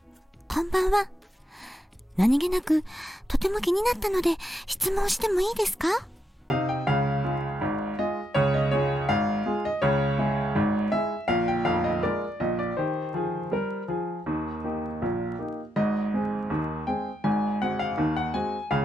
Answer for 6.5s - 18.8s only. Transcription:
6.50 6.79 C3 medium
6.50 6.80 D#4 medium
6.50 6.68 F5 medium
6.69 6.87 G5 medium
6.87 7.18 C#2 medium
6.87 7.18 C#3 medium
6.87 7.98 F5 medium
7.24 7.44 G#3 soft
7.24 7.45 F4 soft
7.24 7.45 G#4 soft
7.61 7.93 G#1 medium
7.61 7.93 G#2 medium
7.98 8.19 G#3 soft
7.98 8.19 F4 medium
7.98 8.20 G#4 soft
7.98 8.35 D#5 medium
8.34 8.66 C#2 medium
8.34 8.67 C#3 medium
8.34 8.53 C#5 medium
8.54 8.72 D#5 medium
8.71 8.92 G#3 soft
8.71 8.93 F4 medium
8.71 8.93 G#4 medium
8.71 9.08 C#5 medium
9.09 9.40 G#1 medium
9.09 9.40 G#2 medium
9.09 9.64 F5 loud
9.46 9.66 G#3 medium
9.46 9.66 F4 medium
9.46 9.66 G#4 medium
9.65 9.83 D#5 medium
9.82 10.14 C#2 medium
9.82 10.14 C#3 medium
9.82 10.92 C#5 medium
10.18 10.39 G#3 soft
10.18 10.39 E4 soft
10.18 10.39 G#4 medium
10.55 10.87 G#1 medium
10.55 10.87 G#2 medium
10.92 11.12 G#3 soft
10.92 11.13 E4 medium
10.92 11.13 G#4 medium
10.92 11.29 E5 medium
11.28 11.58 A#1 medium
11.28 11.58 A#2 medium
11.28 11.47 F5 loud
11.48 11.66 G5 medium
11.65 11.95 F1 medium
11.65 11.95 F2 medium
11.65 11.84 F5 medium
11.84 12.03 D#5 medium
12.03 12.23 G#3 soft
12.03 12.23 F4 soft
12.03 12.24 A#4 soft
12.03 12.40 D5 medium
12.40 12.70 A#1 medium
12.40 12.70 A#2 medium
12.40 12.59 D#5 medium
12.59 12.77 D5 medium
12.77 13.07 D#3 medium
12.77 13.08 G4 medium
12.77 15.38 C5 medium
13.14 13.44 F3 medium
13.14 13.45 G#4 medium
13.52 13.81 G3 medium
13.52 13.82 A#4 medium
13.88 14.18 F3 medium
13.88 14.19 G#4 medium
14.26 14.58 D#2 medium
14.26 14.58 D#3 medium
14.64 14.84 A#3 soft
14.64 14.85 D#4 soft
14.64 14.85 G4 soft
15.02 15.33 A#1 medium
15.02 15.33 A#2 medium
15.39 15.59 A#3 soft
15.39 15.59 D#4 soft
15.39 15.60 G4 soft
15.76 16.07 G#1 medium
15.76 16.07 G#2 medium
15.76 16.87 D#5 medium
16.14 16.34 G#3 soft
16.14 16.34 C4 soft
16.14 16.35 G#4 soft
16.50 16.81 D#2 medium
16.50 16.81 D#3 medium
16.87 17.07 G#3 soft
16.87 17.08 C4 soft
16.87 17.08 G#4 soft
16.87 17.24 G5 medium
17.24 17.55 G#1 medium
17.24 17.55 G#2 medium
17.24 17.61 G#5 medium
17.62 17.82 G#3 soft
17.62 17.82 C4 soft
17.62 17.82 F#4 soft
17.62 17.79 F#5 medium
17.79 18.16 F5 medium
17.97 18.29 D#2 medium
17.97 18.29 D#3 medium
18.17 18.35 F#5 medium
18.34 18.55 G#3 soft
18.34 18.55 C4 soft
18.34 18.55 F#4 soft
18.34 18.71 G#5 medium
18.71 18.85 C#2 medium
18.71 18.85 C#3 medium
18.71 18.85 F5 medium

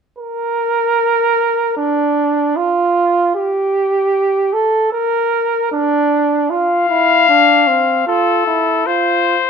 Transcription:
0.18 1.73 A#4 medium
1.77 2.58 D4 medium
2.56 3.35 F4 medium
3.35 4.54 G4 medium
4.53 4.92 A4 medium
4.93 5.70 A#4 medium
5.72 6.52 D4 medium
6.50 6.88 F4 medium
6.50 8.03 F5 loud
6.89 7.28 E4 medium
7.28 7.69 D4 medium
7.67 8.06 C4 medium
8.07 8.46 F4 medium
8.07 8.88 A4 medium
8.46 8.85 E4 medium
8.86 9.36 F4 medium
8.86 9.49 C5 medium

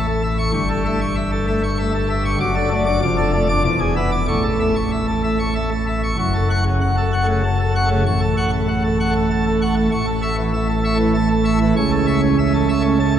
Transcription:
0.00 0.51 A1 medium
0.00 0.51 A2 medium
0.08 0.22 A4 medium
0.23 0.37 E5 medium
0.38 0.51 C#6 medium
0.53 2.36 G1 medium
0.53 2.36 G2 medium
0.53 0.68 C#6 loud
0.70 0.84 A4 medium
0.85 0.99 A3 medium
0.85 0.99 E5 medium
1.01 1.15 C#6 medium
1.16 1.30 E5 medium
1.32 1.46 A4 medium
1.48 1.61 A3 medium
1.48 1.61 E5 medium
1.63 1.77 C#6 medium
1.79 1.92 A3 medium
1.79 1.93 E5 medium
1.95 2.08 A4 medium
2.10 2.23 E5 medium
2.25 2.38 C#6 medium
2.40 3.00 F#1 medium
2.40 3.00 F#2 medium
2.40 2.54 D6 loud
2.55 2.69 D4 medium
2.55 2.69 A4 medium
2.71 2.85 A3 medium
2.71 2.85 D5 medium
2.86 2.99 D4 medium
2.86 2.99 D6 medium
3.02 3.63 F1 medium
3.02 3.63 F2 medium
3.02 3.16 D6 loud
3.17 3.31 D4 medium
3.17 3.31 A4 medium
3.33 3.47 A3 medium
3.33 3.47 D5 medium
3.49 3.62 D4 medium
3.49 3.62 D6 medium
3.64 4.26 E1 medium
3.64 4.26 E2 medium
3.64 3.79 D6 loud
3.80 3.94 G#4 medium
3.96 4.10 B3 medium
3.96 4.10 E5 medium
4.12 4.25 D6 medium
4.28 6.15 A1 medium
4.28 6.15 A2 medium
4.28 4.42 C#6 loud
4.43 4.58 A4 medium
4.60 4.74 A3 medium
4.60 4.74 E5 medium
4.76 4.90 C#6 medium
4.92 5.06 E5 medium
5.07 5.22 A4 medium
5.24 5.38 A3 medium
5.24 5.38 E5 medium
5.39 5.53 C#6 medium
5.55 5.70 A3 medium
5.55 5.69 E5 medium
5.71 5.85 A4 medium
5.87 6.01 E5 medium
6.03 6.16 C#6 medium
6.19 8.02 F#1 medium
6.19 8.02 F#2 medium
6.19 6.33 C#6 medium
6.34 6.48 A4 medium
6.50 6.63 F#5 medium
6.50 6.63 C#6 medium
6.66 6.80 C#3 medium
6.81 6.95 F#5 medium
6.97 7.11 A4 medium
7.12 7.26 F#5 medium
7.12 7.26 C#6 medium
7.23 7.42 A3 medium
7.28 7.42 C#3 medium
7.43 7.57 A5 medium
7.59 7.73 A4 medium
7.75 7.88 F#5 medium
7.75 7.88 C#6 medium
7.85 8.03 A3 medium
7.91 8.04 C#3 medium
8.06 9.88 A1 medium
8.06 9.88 A2 medium
8.06 8.20 C#6 medium
8.21 8.35 A4 medium
8.37 8.50 F#5 medium
8.37 8.50 C#6 medium
8.53 8.67 A3 medium
8.68 8.82 F#5 medium
8.84 8.98 A4 medium
9.00 9.13 F#5 medium
9.00 9.13 C#6 medium
9.10 9.13 A3 medium
9.15 9.29 A3 medium
9.31 9.44 A5 medium
9.46 9.60 A4 medium
9.61 9.74 F#5 medium
9.61 9.74 C#6 medium
9.72 9.74 A3 medium
9.76 9.89 A3 medium
9.92 11.72 A1 medium
9.92 11.72 A2 medium
9.92 10.05 C#6 loud
10.07 10.21 A4 medium
10.22 10.35 E5 medium
10.22 10.35 C#6 medium
10.38 10.52 E3 medium
10.53 10.67 E5 medium
10.69 10.83 A4 medium
10.84 10.97 E5 medium
10.84 10.97 C#6 medium
10.94 11.12 A3 medium
10.99 11.13 E3 medium
11.14 11.28 A5 medium
11.30 11.44 A4 medium
11.45 11.58 E5 medium
11.45 11.58 C#6 medium
11.56 11.73 A3 medium
11.61 11.74 E3 medium
11.76 13.18 C#2 medium
11.76 13.18 C#3 medium
11.76 11.90 C#6 loud
11.92 12.05 A4 medium
12.07 12.20 E5 medium
12.07 12.20 C#6 medium
12.23 12.37 C#4 medium
12.38 12.52 E5 medium
12.54 12.67 A4 medium
12.69 12.82 E5 medium
12.69 12.82 C#6 medium
12.80 12.98 A3 medium
12.84 12.98 C#4 medium
13.00 13.13 A5 medium

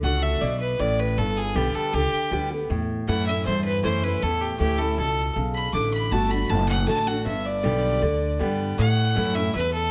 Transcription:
0.00 0.40 C#2 medium
0.00 0.38 D3 medium
0.00 0.39 A3 medium
0.00 0.40 D4 medium
0.00 0.24 F#5 medium
0.04 0.40 F#4 medium
0.22 0.43 E5 medium
0.41 0.78 B1 medium
0.41 0.78 B2 medium
0.41 0.59 D5 medium
0.60 0.81 B4 medium
0.79 1.16 A1 medium
0.79 1.15 A2 medium
0.79 1.01 D5 medium
0.99 1.19 B4 medium
1.17 1.54 G1 medium
1.17 1.90 G2 medium
1.17 1.38 A4 medium
1.37 1.57 G#4 medium
1.55 1.73 B1 medium
1.55 1.91 D3 medium
1.55 1.92 G3 medium
1.55 1.92 B3 medium
1.55 1.76 G4 medium
1.55 1.92 G4 medium
1.75 1.95 A4 medium
1.75 muted upright bass stroke soft
1.93 2.11 C#2 medium
1.93 2.30 D3 medium
1.93 2.31 G4 loud
2.12 muted upright bass stroke soft
2.31 2.68 D2 medium
2.31 2.50 D3 medium
2.31 2.50 G3 medium
2.31 2.50 B3 medium
2.31 2.49 G4 loud
2.50 2.70 B3 soft
2.50 2.69 G4 medium
2.70 3.07 E2 medium
2.70 3.42 A2 medium
3.07 3.45 F#2 loud
3.07 3.26 E3 medium
3.07 3.26 A3 medium
3.07 3.26 C#4 loud
3.07 3.25 E4 medium
3.07 3.26 F#5 medium
3.26 3.46 C#4 soft
3.26 3.45 E4 medium
3.26 3.45 E5 loud
3.45 4.18 E2 medium
3.45 3.83 G2 medium
3.45 3.64 C5 medium
3.64 3.83 B4 loud
3.83 4.21 F#2 medium
3.83 4.02 E3 medium
3.83 4.02 A3 medium
3.83 4.02 C#4 loud
3.83 4.01 E4 medium
3.83 4.05 C5 loud
4.02 4.21 C#4 soft
4.02 4.21 E4 medium
4.02 4.24 B4 medium
4.22 4.59 E2 medium
4.22 4.94 A2 medium
4.22 4.42 A4 loud
4.41 4.59 G4 medium
4.59 4.97 D2 loud
4.59 4.78 E3 medium
4.59 4.78 A3 medium
4.59 4.79 C#4 medium
4.59 4.77 E4 medium
4.59 4.80 G4 medium
4.78 4.98 C#4 soft
4.78 4.97 E4 medium
4.78 4.97 A4 medium
4.98 5.35 C#2 medium
4.98 5.34 B2 medium
4.98 5.35 A4 loud
5.36 5.72 B1 medium
5.36 5.72 C#3 medium
5.55 5.73 B5 medium
5.73 6.10 A1 medium
5.73 6.10 D3 medium
5.73 5.92 D6 medium
5.94 6.13 B5 medium
6.11 6.49 G1 medium
6.11 6.30 D3 medium
6.11 6.30 A3 medium
6.11 6.31 D4 medium
6.11 6.29 F#4 medium
6.11 6.32 A5 medium
6.31 6.50 D4 soft
6.31 6.49 F#4 medium
6.31 6.51 B5 medium
6.49 6.87 F#1 loud
6.49 7.22 A2 medium
6.49 6.68 A5 loud
6.68 6.87 F#5 medium
6.87 7.25 A1 medium
6.87 7.06 D3 medium
6.87 7.06 A3 medium
6.87 7.07 D4 medium
6.87 7.05 F#4 medium
6.87 7.08 A5 loud
7.06 7.26 D4 soft
7.06 7.25 F#4 medium
7.06 7.25 F#5 medium
7.25 7.62 G1 medium
7.25 7.98 G2 medium
7.25 7.47 E5 medium
7.45 8.56 D5 loud
7.63 8.01 B1 loud
7.63 8.00 D3 medium
7.63 8.00 G3 medium
7.63 8.00 B3 medium
7.63 8.01 G4 loud
8.02 8.39 D2 medium
8.02 8.38 D3 medium
8.39 8.77 G2 medium
8.39 8.76 D3 medium
8.39 8.76 G3 medium
8.39 8.76 B3 loud
8.39 8.77 G4 medium
8.78 9.50 A2 medium
8.78 9.15 A2 medium
8.78 9.36 F#5 loud
9.15 9.53 F#2 loud
9.15 9.34 E3 medium
9.15 9.34 A3 medium
9.15 9.35 C#4 medium
9.15 9.34 E4 medium
9.35 9.54 C#4 medium
9.35 9.53 E4 medium
9.35 9.53 E5 loud
9.54 9.90 E2 medium
9.54 9.90 E2 loud
9.54 9.72 B4 medium
9.73 9.90 A4 loud

